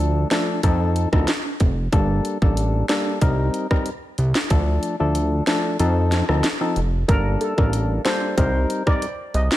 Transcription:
Already playing: D2 F3 A3 D4 A4
0.31 F3 A3 D4 A4, snare, closed hi-hat
0.63 F2 F3 C4 D#4 A4, kick, closed hi-hat
0.96 closed hi-hat
1.12 D2 F3 C4 D#4 A4, kick, cross-stick
1.28 snare, closed hi-hat
1.60 F1, kick, closed hi-hat
1.92 G1 G3 A#3 D4 A4, kick, closed hi-hat
2.25 closed hi-hat
2.42 A1 G3 A#3 D4 A4, kick
2.57 closed hi-hat
2.89 G3 A#3 D4 A4, snare, closed hi-hat
3.21 C2 G3 C4 D#4 A#4, kick, closed hi-hat
3.54 closed hi-hat
3.71 G3 C4 D#4 A#4, kick, cross-stick
3.86 closed hi-hat
4.18 C2, closed hi-hat
4.35 snare
4.50 D2 F3 A3 D4 A4, kick, closed hi-hat
4.83 closed hi-hat
5.00 D2 F3 A3 D4 A4
5.15 closed hi-hat
5.47 F3 A3 D4 A4, snare, closed hi-hat
5.79 F2 F3 C4 D#4 A4, closed hi-hat
6.12 snare, closed hi-hat
6.29 D2 F3 C4 D#4 A4, cross-stick
6.44 snare, closed hi-hat
6.61 F3 C4 D#4 A4
6.76 F1, closed hi-hat
7.08 G1 G3 A#3 D4 A4 A#4, kick, closed hi-hat
7.41 A4, closed hi-hat
7.57 A1 G3 A#3 D4 A4 A#4, kick
7.73 closed hi-hat
8.05 G3 A#3 D4 A4 C5, snare, closed hi-hat
8.37 C2 G3 C4 D#4 A#4 C5, kick, closed hi-hat
8.70 closed hi-hat
8.86 G3 C4 D#4 A#4 D5, kick, cross-stick
9.02 closed hi-hat
9.34 C2 D#5, closed hi-hat
9.52 snare

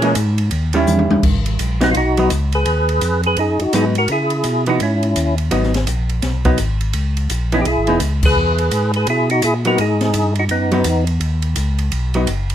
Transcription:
Already playing: A#2 C#4 G#4 A#4 C#5
0.02 E3 G#3 C#4, ride
0.15 G#2, hi-hat pedal, ride
0.38 ride
0.51 D#2, ride
0.73 D#3 G3 C#4 E4, ride
0.87 E2, hi-hat pedal, high tom
0.99 high tom
1.10 E2, high tom
1.23 G#1, kick, crash
1.46 ride
1.59 A#1, hi-hat pedal, ride
1.81 F#3 B3 D#4, snare, ride
1.91 B1 F4, ride
1.97 D#4 F#4
2.17 F#3 B3 D#4, ride
2.30 C#2, hi-hat pedal, ride
2.52 G#4 B4, ride
2.65 D#2, ride
2.89 ride
3.01 F2, hi-hat pedal, ride
3.23 G#4 B4, ride
3.37 F#2 D#4 G#4, ride
3.60 F#2 D#4 F#4, ride
3.73 G#2 F#3 B3 D#4 G#4, hi-hat pedal, ride
3.95 F#4 A#4, ride
4.08 C#3 E4, ride
4.12 G#4
4.30 ride
4.44 B2, hi-hat pedal, ride
4.66 E3 B3 D#4 F#4, ride
4.80 G#2 C#4 E4, ride
5.03 ride
5.16 D#2, hi-hat pedal, ride
5.38 ride
5.51 G#1 F#3 B3 D#4, ride
5.63 snare
5.74 snare, ride
5.87 A#1, hi-hat pedal, ride
6.09 ride
6.22 B1, snare, ride
6.45 F#3 B3 D#4, kick, ride
6.58 G#1, hi-hat pedal, ride
6.81 ride
6.93 C#2, ride
7.17 ride
7.30 A#1, hi-hat pedal, ride
7.52 E3 B3 C#4 D#4 E4, ride
7.61 G4, ride
7.66 B1 E4 G#4
7.78 G#1
7.87 E1 E3 B3 D#4, ride
8.00 C#2, hi-hat pedal, ride
8.23 G#4 B4, kick, crash
8.36 E2
8.58 ride
8.71 G#2, hi-hat pedal, ride
8.94 G#4 B4, ride
9.07 B2 E4 G#4, ride
9.30 D#4 F#4, ride
9.42 A#2 E4 G#4, hi-hat pedal, ride
9.65 F#3 B3 D#4 F#4 A#4, ride
9.78 G#2 D#4 G#4, ride
10.01 snare, ride
10.14 G2, hi-hat pedal, ride
10.35 D#4, ride
10.40 F#4
10.49 F#2 B3 D#4, ride
10.71 F#3 B3 D#4, ride
10.84 E2, hi-hat pedal, ride
11.07 ride
11.20 D#2, ride
11.42 ride
11.56 C#2, hi-hat pedal, ride
11.79 ride
11.92 B1, ride
12.14 F#3 B3 D#4, ride
12.27 F#1, hi-hat pedal, ride
12.50 ride

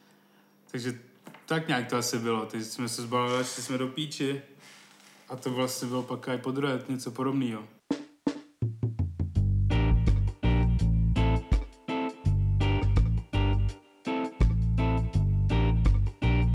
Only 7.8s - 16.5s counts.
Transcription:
7.91 snare
8.27 snare
8.62 mid tom
8.83 mid tom
8.99 floor tom
9.20 floor tom
9.35 G1, closed hi-hat
9.70 A1 D4 G4 A#4, closed hi-hat
9.91 kick
10.06 G1, kick, cross-stick, closed hi-hat
10.27 muted clean electric guitar stroke, closed hi-hat
10.43 A#1 D4 G4 A#4, open hi-hat
10.63 closed hi-hat
10.79 A1, closed hi-hat
11.16 A1 C4 E4 A4, closed hi-hat
11.36 closed hi-hat
11.52 kick, cross-stick, closed hi-hat
11.73 closed hi-hat
11.88 C4 E4 A4, closed hi-hat
12.09 closed hi-hat
12.25 G1, closed hi-hat
12.60 D4 G4 A#4, closed hi-hat
12.82 G1, cross-stick
12.96 A1, kick, cross-stick, closed hi-hat
13.17 muted clean electric guitar stroke, closed hi-hat
13.33 G1 D4 G4 A#4, closed hi-hat
13.53 closed hi-hat
13.69 closed hi-hat
14.05 C4 E4 A4, closed hi-hat
14.24 closed hi-hat
14.40 A1, kick, cross-stick, closed hi-hat
14.62 closed hi-hat
14.77 C4 E4 A4, closed hi-hat
14.97 closed hi-hat
15.13 G1, closed hi-hat
15.49 A1 D4 G4 A#4, closed hi-hat
15.85 G1, kick, cross-stick, closed hi-hat
16.06 muted clean electric guitar stroke, closed hi-hat
16.22 A#1 D4 G4 A#4, closed hi-hat
16.42 closed hi-hat

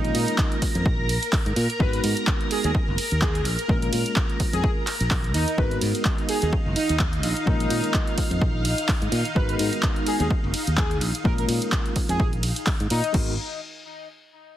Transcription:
Already playing: G#3 A#3 C#4 D#4 F4 A#4 A#5
0.05 closed hi-hat
0.15 A#2, open hi-hat, ride
0.28 closed hi-hat
0.38 kick, clap
0.52 closed hi-hat
0.62 kick, open hi-hat, ride
0.75 F2, closed hi-hat
0.86 A#1, kick
1.09 open hi-hat, ride
1.23 closed hi-hat
1.33 kick, clap, open hi-hat
1.46 G#2, closed hi-hat
1.56 A#2, open hi-hat, ride
1.70 closed hi-hat
1.79 G#1 G#3 B3 D#4 F#4 A#4 B4, kick
1.93 closed hi-hat
2.04 G#2, open hi-hat, ride
2.17 closed hi-hat
2.27 kick, clap
2.41 closed hi-hat
2.51 G#4, open hi-hat, ride
2.64 D#2 G#4, closed hi-hat
2.75 kick
2.88 F#1
2.98 open hi-hat, ride
3.11 D#2, closed hi-hat
3.22 G#4, kick, clap
3.35 closed hi-hat
3.45 A#1, open hi-hat, ride
3.59 closed hi-hat
3.68 A#1 G#3 A#3 C#4 F4 A#4, kick
3.82 A#4, closed hi-hat
3.93 A#2, open hi-hat, ride
4.06 closed hi-hat
4.16 kick, clap
4.30 closed hi-hat
4.40 kick, open hi-hat, ride
4.53 F2 G#4, closed hi-hat
4.64 kick
4.87 clap, open hi-hat, ride
5.00 A#1, closed hi-hat
5.11 kick, clap, open hi-hat
5.24 closed hi-hat
5.34 D#2 D#4, open hi-hat, ride
5.48 closed hi-hat
5.57 G#1 G#3 B3 D#4 F#4 A#4 B4 F5, kick
5.71 closed hi-hat
5.81 G#2, open hi-hat, ride
5.95 closed hi-hat
6.05 kick, clap
6.18 closed hi-hat
6.29 G#4, open hi-hat, ride
6.42 D#2 G#4, closed hi-hat
6.53 muted fingered electric bass stroke, kick
6.66 F#1
6.76 D#4, open hi-hat, ride
6.89 D#2, closed hi-hat
6.99 kick, clap
7.13 closed hi-hat
7.23 A#1, open hi-hat, ride
7.37 closed hi-hat
7.46 A#1 G#3 A#3 C#4 D#4 F4 A#4, kick
7.60 closed hi-hat
7.70 A#2, open hi-hat, ride
7.84 closed hi-hat
7.94 kick, clap
8.07 closed hi-hat
8.18 kick, open hi-hat, ride
8.31 F2, closed hi-hat
8.41 A#1, kick
8.65 open hi-hat, ride
8.78 closed hi-hat
8.89 kick, clap, open hi-hat
9.02 G#2, closed hi-hat
9.12 A#2, open hi-hat, ride
9.25 closed hi-hat
9.35 G#1 G#3 B3 D#4 F#4 A#4 B4, kick
9.49 closed hi-hat
9.59 G#2, open hi-hat, ride
9.73 closed hi-hat
9.83 kick, clap
9.96 closed hi-hat
10.06 G#4, open hi-hat, ride
10.20 D#2 G#4, closed hi-hat
10.30 muted fingered electric bass stroke, kick
10.44 F#1
10.54 open hi-hat, ride
10.67 D#2, closed hi-hat
10.77 G#4, kick, clap
10.91 closed hi-hat
11.01 A#1, open hi-hat, ride
11.15 closed hi-hat
11.24 A#1 G#3 A#3 C#4 F4 A#4, kick
11.38 A#4, closed hi-hat
11.48 A#2, open hi-hat, ride
11.62 closed hi-hat
11.72 kick, clap
11.86 closed hi-hat
11.96 kick, open hi-hat, ride
12.09 F2 G#4, closed hi-hat
12.20 A#1, kick
12.33 closed hi-hat
12.43 open hi-hat, ride
12.56 closed hi-hat
12.67 kick, clap, open hi-hat
12.80 G#2, closed hi-hat
12.90 A#2 D#4, open hi-hat, ride
13.04 closed hi-hat
13.13 G#1 G#3 B3 D#4 F#4 A#4, kick, crash

